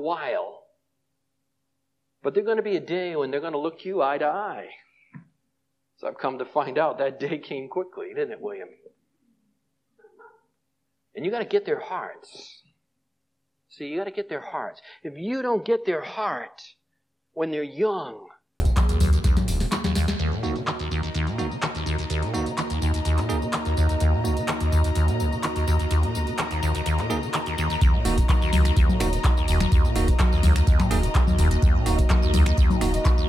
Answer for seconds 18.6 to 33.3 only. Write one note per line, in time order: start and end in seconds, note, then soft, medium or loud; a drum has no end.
18.60 18.70 D#1 medium
18.60 20.15 D#3 medium
18.60 20.15 A#3 medium
18.60 20.15 F#4 medium
18.60 20.18 G#4 medium
18.65 18.71 D#3 medium
18.65 kick medium
18.65 closed hi-hat soft
18.65 tambourine soft
18.77 18.81 D#3 medium
18.77 kick loud
18.77 clap loud
18.77 closed hi-hat medium
18.77 tambourine soft
18.77 low conga medium
18.89 18.98 D#2 medium
18.89 closed hi-hat medium
18.89 tambourine soft
19.00 19.18 C#2 medium
19.00 19.11 D#2 loud
19.00 open hi-hat loud
19.00 tambourine medium
19.00 low conga medium
19.13 19.19 D#2 medium
19.13 closed hi-hat medium
19.13 tambourine soft
19.24 19.38 D#2 loud
19.24 kick loud
19.24 snare medium
19.24 closed hi-hat medium
19.24 tambourine soft
19.37 19.49 A#2 medium
19.37 snare medium
19.37 closed hi-hat soft
19.37 tambourine soft
19.37 low conga medium
19.48 19.65 D#1 medium
19.48 19.62 C#2 loud
19.48 open hi-hat loud
19.48 tambourine medium
19.60 19.67 D#3 medium
19.60 snare medium
19.60 open hi-hat medium
19.60 tambourine soft
19.72 19.76 D#3 medium
19.72 snare medium
19.72 clap loud
19.72 closed hi-hat medium
19.72 tambourine soft
19.84 19.94 D#2 medium
19.84 snare medium
19.84 closed hi-hat soft
19.84 tambourine soft
19.84 low conga medium
19.95 20.06 D#2 loud
19.95 snare medium
19.95 open hi-hat medium
19.95 tambourine medium
20.08 20.14 D#2 medium
20.08 snare medium
20.08 closed hi-hat soft
20.08 tambourine soft
20.19 20.33 D#2 loud
20.19 27.77 A#3 medium
20.19 27.77 D#4 medium
20.19 33.29 F#4 medium
20.19 27.77 F#4 medium
20.19 27.77 D#5 medium
20.19 closed hi-hat medium
20.19 tambourine soft
20.32 20.45 A#2 medium
20.43 20.57 C#2 loud
20.43 20.54 A#3 medium
20.43 20.54 D#4 medium
20.43 20.54 F#4 medium
20.43 tambourine medium
20.56 20.62 D#3 medium
20.56 closed hi-hat soft
20.56 tambourine soft
20.67 20.71 D#3 medium
20.67 33.29 A#4 medium
20.67 clap loud
20.67 closed hi-hat medium
20.67 tambourine soft
20.79 20.89 D#2 medium
20.79 33.29 A#5 medium
20.79 closed hi-hat medium
20.79 tambourine soft
20.91 21.01 D#2 medium
20.91 tambourine medium
21.03 21.10 D#2 medium
21.03 closed hi-hat medium
21.03 tambourine soft
21.14 21.29 D#2 medium
21.14 closed hi-hat medium
21.14 tambourine soft
21.27 21.40 A#2 medium
21.27 33.29 D#5 medium
21.27 closed hi-hat soft
21.27 tambourine soft
21.38 21.53 C#2 loud
21.38 21.45 A#3 medium
21.38 21.45 D#4 medium
21.38 21.45 F#4 medium
21.38 tambourine medium
21.51 21.57 D#3 medium
21.51 tambourine soft
21.62 21.66 D#3 medium
21.62 clap loud
21.62 closed hi-hat medium
21.62 tambourine soft
21.75 21.84 D#2 medium
21.75 closed hi-hat soft
21.75 tambourine soft
21.86 21.96 D#2 loud
21.86 tambourine medium
21.98 22.05 D#2 medium
21.98 closed hi-hat soft
21.98 tambourine soft
22.10 22.24 D#2 loud
22.10 closed hi-hat medium
22.10 tambourine soft
22.22 22.35 A#2 medium
22.22 closed hi-hat soft
22.34 22.48 C#2 loud
22.34 22.45 A#3 medium
22.34 22.45 D#4 medium
22.34 22.45 F#4 loud
22.34 tambourine medium
22.46 22.52 D#3 medium
22.46 closed hi-hat soft
22.46 tambourine soft
22.58 22.62 D#3 medium
22.58 clap loud
22.58 closed hi-hat medium
22.58 tambourine soft
22.70 22.79 D#2 medium
22.70 closed hi-hat medium
22.70 tambourine soft
22.81 22.92 D#2 medium
22.81 tambourine medium
22.94 23.00 D#2 medium
22.94 closed hi-hat soft
22.94 tambourine soft
23.05 23.19 D#2 loud
23.05 closed hi-hat medium
23.05 tambourine soft
23.18 23.31 A#2 medium
23.18 clap soft
23.18 closed hi-hat soft
23.18 tambourine soft
23.29 23.43 C#2 loud
23.29 23.36 A#3 medium
23.29 23.36 D#4 medium
23.29 23.36 G#4 loud
23.29 tambourine medium
23.42 23.48 D#3 medium
23.42 tambourine soft
23.53 23.57 D#3 medium
23.53 clap loud
23.53 closed hi-hat medium
23.53 tambourine soft
23.65 23.75 D#2 medium
23.65 closed hi-hat soft
23.65 tambourine soft
23.77 23.87 D#2 loud
23.77 tambourine medium
23.89 23.95 D#2 medium
23.89 closed hi-hat soft
23.89 tambourine soft
24.00 24.14 D#2 loud
24.00 closed hi-hat medium
24.00 tambourine soft
24.13 24.26 A#2 medium
24.24 24.38 C#2 loud
24.24 24.35 A#3 medium
24.24 24.35 D#4 medium
24.24 24.35 F#4 medium
24.24 tambourine medium
24.37 24.43 D#3 medium
24.37 closed hi-hat soft
24.37 tambourine soft
24.48 24.52 D#3 medium
24.48 clap loud
24.48 closed hi-hat medium
24.48 tambourine soft
24.60 24.70 D#2 medium
24.60 closed hi-hat medium
24.60 tambourine soft
24.72 24.82 D#2 loud
24.72 tambourine medium
24.84 closed hi-hat medium
24.84 tambourine soft
24.95 25.09 D#2 loud
24.95 closed hi-hat medium
24.95 tambourine soft
25.08 25.21 A#2 medium
25.08 closed hi-hat soft
25.08 tambourine soft
25.19 25.33 C#2 loud
25.19 tambourine medium
25.32 25.38 D#3 medium
25.32 tambourine soft
25.43 25.47 D#3 medium
25.43 clap loud
25.43 closed hi-hat medium
25.43 tambourine soft
25.56 25.65 D#2 medium
25.56 closed hi-hat soft
25.56 tambourine soft
25.67 25.77 D#2 loud
25.67 tambourine medium
25.79 25.86 D#2 medium
25.79 closed hi-hat soft
25.79 tambourine soft
25.91 26.05 D#2 loud
25.91 closed hi-hat medium
25.91 tambourine soft
26.03 26.16 A#2 medium
26.03 closed hi-hat soft
26.15 26.29 C#2 loud
26.15 tambourine medium
26.27 26.33 D#3 medium
26.27 closed hi-hat soft
26.27 tambourine soft
26.38 26.43 D#3 medium
26.38 clap loud
26.38 closed hi-hat medium
26.38 tambourine soft
26.51 26.60 D#2 medium
26.51 closed hi-hat soft
26.51 tambourine soft
26.62 26.73 D#2 loud
26.62 tambourine medium
26.75 26.81 D#2 medium
26.75 closed hi-hat soft
26.75 tambourine soft
26.86 27.00 D#2 loud
26.86 closed hi-hat medium
26.86 tambourine soft
26.98 27.12 A#2 medium
26.98 clap soft
26.98 closed hi-hat soft
26.98 tambourine soft
27.10 27.24 C#2 loud
27.10 27.17 A#3 loud
27.10 27.17 D#4 medium
27.10 27.17 G#4 loud
27.10 tambourine medium
27.23 27.29 D#3 medium
27.23 tambourine soft
27.34 27.38 D#3 medium
27.34 clap loud
27.34 closed hi-hat medium
27.34 tambourine soft
27.46 27.56 D#2 medium
27.46 closed hi-hat soft
27.46 tambourine soft
27.58 27.68 D#2 loud
27.58 tambourine medium
27.70 27.76 D#2 medium
27.70 closed hi-hat soft
27.70 tambourine soft
27.81 27.95 D#2 loud
27.81 33.29 A#3 medium
27.81 33.29 D#4 medium
27.81 33.29 F#4 medium
27.81 33.29 D#5 medium
27.81 kick loud
27.81 closed hi-hat medium
27.81 tambourine soft
27.94 28.07 A#2 medium
28.05 28.22 D#1 loud
28.05 28.19 C#2 loud
28.05 28.16 A#3 medium
28.05 28.16 D#4 medium
28.05 28.16 F#4 medium
28.05 open hi-hat loud
28.05 tambourine medium
28.18 28.24 D#3 medium
28.18 kick medium
28.18 closed hi-hat medium
28.18 tambourine soft
28.29 28.33 D#3 medium
28.29 kick loud
28.29 clap loud
28.29 closed hi-hat medium
28.29 tambourine soft
28.29 low conga medium
28.41 28.51 D#2 medium
28.41 tambourine soft
28.53 28.70 C#2 medium
28.53 28.63 D#2 loud
28.53 open hi-hat medium
28.53 tambourine medium
28.53 low conga medium
28.65 28.71 D#2 medium
28.65 finger snap medium
28.65 closed hi-hat medium
28.65 tambourine soft
28.76 28.91 D#2 loud
28.76 kick loud
28.76 closed hi-hat medium
28.76 tambourine soft
28.89 29.02 A#2 medium
28.89 tambourine soft
28.89 low conga medium
29.00 29.18 D#1 medium
29.00 29.14 C#2 loud
29.00 29.07 A#3 medium
29.00 29.07 D#4 medium
29.00 29.07 F#4 loud
29.00 finger snap medium
29.00 open hi-hat loud
29.00 tambourine medium
29.13 29.19 D#3 medium
29.13 closed hi-hat medium
29.13 tambourine soft
29.24 29.28 D#3 medium
29.24 kick loud
29.24 clap loud
29.24 closed hi-hat medium
29.24 tambourine soft
29.37 29.46 D#2 medium
29.37 tambourine soft
29.48 29.65 D#1 medium
29.48 29.58 D#2 loud
29.48 open hi-hat medium
29.48 tambourine medium
29.60 29.67 D#2 medium
29.60 finger snap medium
29.60 closed hi-hat medium
29.60 tambourine soft
29.60 low conga medium
29.72 29.86 D#2 loud
29.72 kick loud
29.72 closed hi-hat medium
29.72 tambourine soft
29.84 29.97 A#2 medium
29.84 tambourine soft
29.95 30.13 D#1 loud
29.95 30.10 C#2 loud
29.95 30.07 A#3 medium
29.95 30.07 D#4 medium
29.95 30.07 F#4 medium
29.95 open hi-hat loud
29.95 tambourine medium
30.08 30.14 D#3 medium
30.08 kick medium
30.08 closed hi-hat medium
30.08 tambourine soft
30.19 30.24 D#3 medium
30.19 kick loud
30.19 clap loud
30.19 closed hi-hat medium
30.19 tambourine soft
30.19 low conga medium
30.32 30.41 D#2 medium
30.32 tambourine soft
30.43 30.61 C#2 medium
30.43 30.53 D#2 loud
30.43 open hi-hat loud
30.43 tambourine medium
30.43 low conga medium
30.56 30.62 D#2 medium
30.56 finger snap medium
30.56 closed hi-hat medium
30.56 tambourine soft
30.67 30.81 D#2 loud
30.67 kick loud
30.67 closed hi-hat medium
30.67 tambourine soft
30.79 30.92 A#2 medium
30.79 finger snap medium
30.79 clap soft
30.79 tambourine soft
30.79 low conga medium
30.91 31.08 D#1 medium
30.91 31.05 C#2 loud
30.91 30.98 A#3 loud
30.91 30.98 D#4 medium
30.91 30.98 G#4 loud
30.91 open hi-hat loud
30.91 tambourine medium
31.03 31.10 D#3 medium
31.03 closed hi-hat medium
31.03 tambourine soft
31.15 31.19 D#3 medium
31.15 kick loud
31.15 clap loud
31.15 closed hi-hat medium
31.15 tambourine soft
31.27 31.36 D#2 medium
31.27 tambourine soft
31.27 low conga medium
31.38 31.56 D#1 medium
31.38 31.49 D#2 loud
31.38 open hi-hat loud
31.38 tambourine medium
31.51 31.57 D#2 medium
31.51 closed hi-hat medium
31.51 tambourine soft
31.62 31.76 D#2 loud
31.62 kick loud
31.62 closed hi-hat medium
31.62 tambourine soft
31.75 31.88 A#2 medium
31.86 32.03 D#1 loud
31.86 32.00 C#2 loud
31.86 31.97 A#3 medium
31.86 31.97 D#4 medium
31.86 31.97 F#4 loud
31.86 open hi-hat loud
31.86 tambourine medium
31.99 32.05 D#3 medium
31.99 kick medium
31.99 closed hi-hat medium
31.99 tambourine soft
32.10 32.14 D#3 medium
32.10 kick loud
32.10 clap loud
32.10 closed hi-hat medium
32.10 tambourine soft
32.10 low conga medium
32.22 32.32 D#2 medium
32.22 tambourine soft
32.34 32.51 C#2 medium
32.34 32.44 D#2 loud
32.34 open hi-hat medium
32.34 tambourine medium
32.34 low conga medium
32.46 32.52 D#2 medium
32.46 finger snap medium
32.46 closed hi-hat medium
32.46 tambourine soft
32.57 32.72 D#2 loud
32.57 kick loud
32.57 closed hi-hat soft
32.57 tambourine soft
32.70 32.83 A#2 medium
32.70 tambourine soft
32.70 low conga loud
32.81 32.99 D#1 medium
32.81 32.95 C#2 loud
32.81 32.88 A#3 medium
32.81 32.88 D#4 medium
32.81 32.88 F#4 medium
32.81 finger snap medium
32.81 open hi-hat loud
32.81 tambourine medium
32.94 33.00 D#3 medium
32.94 closed hi-hat medium
32.94 tambourine soft
33.05 33.09 D#3 medium
33.05 kick loud
33.05 clap loud
33.05 closed hi-hat medium
33.05 tambourine soft
33.18 33.27 D#2 medium
33.18 tambourine soft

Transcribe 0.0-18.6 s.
while. But there's going to be a day when they're going to look you eye to eye. So I've come to find out that day came quickly, didn't it, William? And you got to get their hearts. See, you got to get their hearts. If you don't get their heart when they're young,